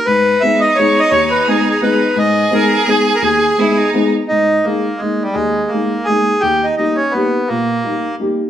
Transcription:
0.06 G#2 D#4 B4
0.41 G#3 B3 D#4 G#4 E5
0.60 D#5
0.75 G#3 B3 D#4 G#4 C#5
1.00 D#5
1.11 D#2 C#5
1.31 B4
1.48 G#3 B3 D#4 G#4
1.70 G#4
1.81 G#3 B3 D#4 G#4 B4
2.16 G#2 G#4 D#5
2.51 G#3 B3 D#4 G#4 A#4
2.87 G#3 B3 D#4 G#4
3.15 A#4
3.22 D#2 G#4
3.58 G#3 B3 D#4 E4 G#4
3.78 D#4
3.93 G#3 B3 D#4 G#4
4.28 G#2 D#4
4.64 G#3 A#3 D#4 G#4
4.97 G#3
5.01 G#3 A#3 D#4 G#4
5.22 G3
5.33 D#2 G#3
5.68 A#3
5.72 G#3 A#3 D#4 G#4
6.05 G#3 A#3 D#4 G#4
6.09 G#4
6.41 D#2 G4
6.64 D#4
6.77 G3 A#3 D#4 G4
6.96 C#4
7.11 G3 A#3 B3
7.16 D#4 G4
7.47 A#2 A#3
7.84 G3 A#3 D#4 G4
8.20 G3 A#3 D#4 G4

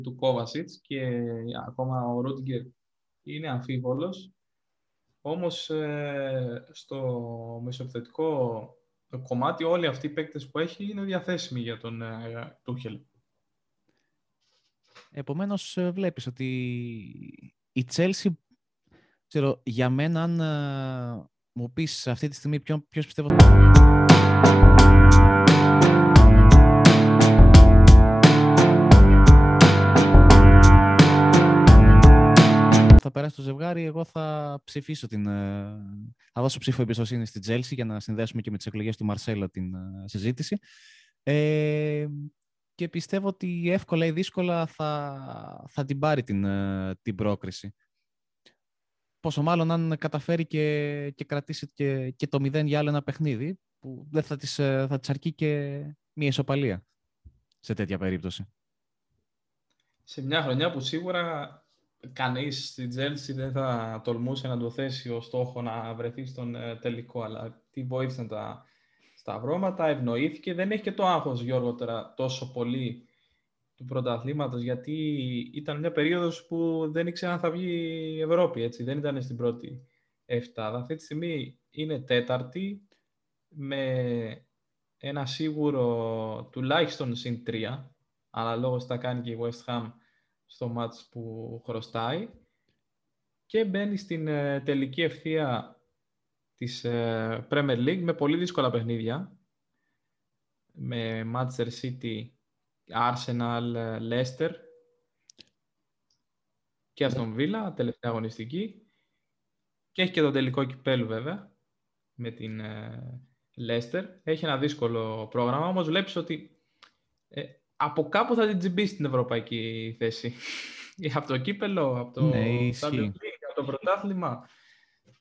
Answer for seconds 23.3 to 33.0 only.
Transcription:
Already playing: A2 D3 F3
23.39 G1 G2, kick, closed hi-hat
23.74 D3, kick, shaker
24.09 G2, snare, closed hi-hat
24.43 G2, shaker
24.62 F1
24.78 G2, closed hi-hat
25.12 shaker
25.46 D3, snare, closed hi-hat
25.81 F3, shaker
26.16 G1 A2, kick, closed hi-hat
26.51 D3, kick, shaker
26.85 A2, snare, closed hi-hat
27.19 A2, closed hi-hat, shaker
27.38 F1
27.54 A2, kick, closed hi-hat
27.88 kick, closed hi-hat, shaker
28.23 D3, snare, closed hi-hat
28.57 F3, shaker
28.91 G1 G2, kick, closed hi-hat
29.26 D3, kick, shaker
29.61 G2, snare, closed hi-hat
29.95 G2, shaker
30.14 F1
30.30 G2, closed hi-hat
30.63 shaker
30.98 D3, snare, closed hi-hat
31.33 F3, shaker
31.67 G1 A2, kick, closed hi-hat
32.02 D3, kick, shaker
32.36 A2, snare, closed hi-hat
32.71 A2, shaker
32.90 F1, kick

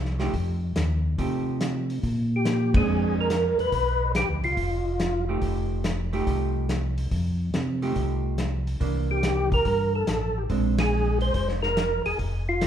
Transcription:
Already playing: C2
0.05 snare
0.19 F3 A3 D#4 G4, snare, open hi-hat
0.33 F2, kick, open hi-hat
0.76 D#2, snare, closed hi-hat
1.18 C3 F3 A3 D#4 G4, kick, open hi-hat
1.61 snare, closed hi-hat
1.90 open hi-hat
2.03 A#2, kick, open hi-hat
2.36 G4
2.45 snare, closed hi-hat
2.74 G#3 C4 D4 G#4, kick, ride
2.88 F2
3.21 A#4
3.30 snare, closed hi-hat
3.59 F2 B4, open hi-hat
3.72 B1, kick, open hi-hat
4.15 G4, snare, closed hi-hat
4.29 D2
4.43 C2 F4, open hi-hat
4.57 F1, kick, open hi-hat
5.00 snare, closed hi-hat
5.28 F3 A3 D#4 G4
5.42 F1, kick, open hi-hat
5.84 snare, closed hi-hat
6.13 F3 A3 D#4 G4, open hi-hat
6.27 C2, kick, open hi-hat
6.69 snare, closed hi-hat
6.98 open hi-hat
7.11 F2, kick, open hi-hat
7.54 C3, snare, closed hi-hat
7.82 F3 A3 D#4 G4, open hi-hat
7.96 C2, kick, open hi-hat
8.38 snare, closed hi-hat
8.67 open hi-hat
8.80 C2 E3 A#3 D4, kick, open hi-hat
9.11 G4
9.23 snare, closed hi-hat
9.52 A#4, kick, open hi-hat
9.65 G2 A#4, kick, open hi-hat
9.95 A4
10.07 A1, snare, closed hi-hat
10.38 G4
10.50 A#1 G#3 C4 D4, kick, open hi-hat
10.78 G#4, snare, ride
11.21 C5, open hi-hat
11.34 F1 C5, kick, open hi-hat
11.48 snare
11.62 A#4, snare
11.77 snare, closed hi-hat
12.06 F1 G#4, open hi-hat
12.19 F1, kick, open hi-hat
12.49 F4
12.61 snare, closed hi-hat

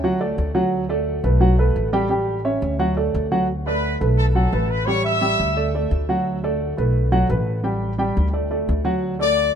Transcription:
Already playing: D2
0.04 F#3 F#4 F#5
0.20 A3 A4 D5
0.38 D2
0.55 F#3 F#4 F#5
0.89 A3 A4 D5
1.24 B1 A3 A4 B4
1.40 F#3 F#4 F#5
1.58 A3 A4 B4
1.76 A1
1.93 G3 G4 G5
2.10 G3 G4 G5
2.45 C#4 C#5 E5
2.62 D2
2.79 F#3 F#4 F#5
2.97 A3 A4 D5
3.14 D2
3.32 F#3 F#4 F#5
3.66 A3 A4 B4 D5 B5
4.01 B1 A3 A4 B4
4.18 A4 A5
4.34 F#3 F#4 A4 F#5 A5
4.52 A1 A3 A4 B4
4.69 B4 B5
4.86 G3 G4 C#5 G5 C#6
5.04 E5 E6
5.21 G3 G4 G5
5.40 D2
5.57 A3 A4 D5
5.75 A3 A4 D5
5.91 D2
6.09 F#3 F#4 F#5
6.44 A3 A4 D5
6.77 B1 A3 A4 B4
7.12 F#3 F#4 F#5
7.29 A1 A3 A4 B4
7.64 G3 G4 G5
7.98 G3 G4 G5
8.17 D2
8.33 A3 A4 D5
8.51 A3 A4 D5
8.69 D2
8.85 F#3 F#4 F#5
9.19 A3 A4 D5 D6

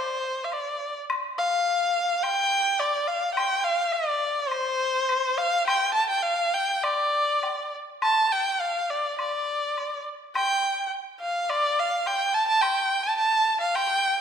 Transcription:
Already playing: C5
0.44 F5
0.52 D5, high woodblock
1.10 high woodblock
1.38 F5
2.23 G5, high woodblock
2.79 D5, high woodblock
3.07 F5
3.34 G5, high woodblock
3.64 F5
3.92 D5
4.48 C5, high woodblock
5.09 high woodblock
5.37 F5
5.67 G5, high woodblock
5.94 A5
6.10 G5
6.22 F5
6.53 G5
6.83 D5, high woodblock
7.43 high woodblock, low woodblock
8.02 A5, high woodblock
8.32 G5
8.60 F5
8.90 D5
9.19 D5, high woodblock
9.77 high woodblock
10.35 G5, high woodblock
11.21 F5
11.49 D5, high woodblock
11.79 F5
12.06 G5, high woodblock
12.34 A5
12.48 A5
12.61 G5, high woodblock
13.03 A5
13.17 A5
13.61 F5
13.75 G5, high woodblock

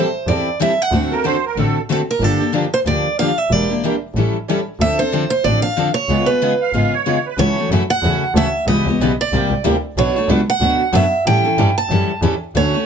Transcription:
Already playing: C5
0.27 E2 E3 G3 C4 E4 A4 D5
0.60 E3 G3 C4 E4 A4 E5
0.82 F#5
0.91 D2 D3 A3 C4 F#4 A4
1.12 C4 F#4 A4 A#4
1.24 D3 A3 C4 F#4 A4 C5
1.45 A#4
1.56 A1 D3 A3 C4 F#4 A4
1.89 D3 A3 C4 F#4 A4
2.11 A#4
2.20 G1 D3 F3 A#3 D4 G4
2.24 A4
2.40 A#3 D4 G4
2.52 D3 F3 A#3 D4 G4
2.74 C5
2.86 D2 D3 F3 A#3 D4 G4 D5
3.19 D3 F3 A#3 D4 G4 F5
3.38 E5
3.51 E1 E3 G3 A#3 D4 E4 G4 A#4 D5
3.70 A#3 D4 G4
3.84 E3 G3 A#3 D4 E4 G4 A#4
4.14 A1 E3 G3 C#4 E4 A4
4.49 E3 G3 C#4 E4 A4
4.79 D2 D3 F3 C4 D4 A4 E5
4.99 C4 D4 A4 C5
5.12 D3 F3 C4 D4 A4
5.30 C5
5.44 A1 D3 F3 C4 D4 A4 D5
5.62 F5
5.76 D3 F3 C4 D4 A4
5.94 C#5
6.09 C#2 C#3 G#3 B3 F4 G#4
6.26 B3 F4 G#4 B4
6.42 C#3 G#3 B3 F4 G#4
6.61 F5
6.72 G#1 C#3 G#3 B3 F4 G#4
6.94 C#5
7.06 C#3 G#3 B3 F4 G#4
7.26 B4
7.38 C#2 C#3 E3 F#3 A3 C#4 E4 F#4 A4 C#5
7.58 A3 C#4 F#4
7.69 F#2 C#3 E3 F#3 A3 C#4 E4 F#4 A4
7.90 F#5
8.02 E2 C#3 E3 F#3 A3 C#4 E4 F#4 A4
8.34 D2 C#3 E3 F#3 A3 C#4 E4 F#4 A4 E5
8.66 C#2 C#3 E3 G3 B3 C#4 E4 G4 B4 D#5
8.86 C#2 C#4 G4
8.90 B3
8.99 B1 C#3 E3 G3 B3 C#4 E4 G4 B4
9.21 D5
9.32 C2 C3 G3 A#3 E4 G4
9.50 C2
9.63 D2 C3 G3 A#3 E4 G4
9.97 B1 B2 F#3 A3 D4 F#4 B4 C#5
10.16 A3 D4 F#4
10.28 C#2 B2 F#3 A3 D4 F#4 B4
10.50 F#5
10.60 D2 B2 F#3 A3 D4 F#4 B4
10.93 F#2 B2 F#3 A3 D4 F#4 B4 E5
11.25 A2 E3 G3 C#4 E4 A4 G5
11.44 C#4 E4 A4
11.57 G2 E3 G3 C#4 E4 A4
11.78 A5
11.89 F#2 E3 G3 C#4 E4 A4
12.22 E2 E3 G3 C#4 E4 A4
12.55 D2 D3 F#3 A3 C#4 F#4 A4 C#5
12.74 A3 C#4 F#4

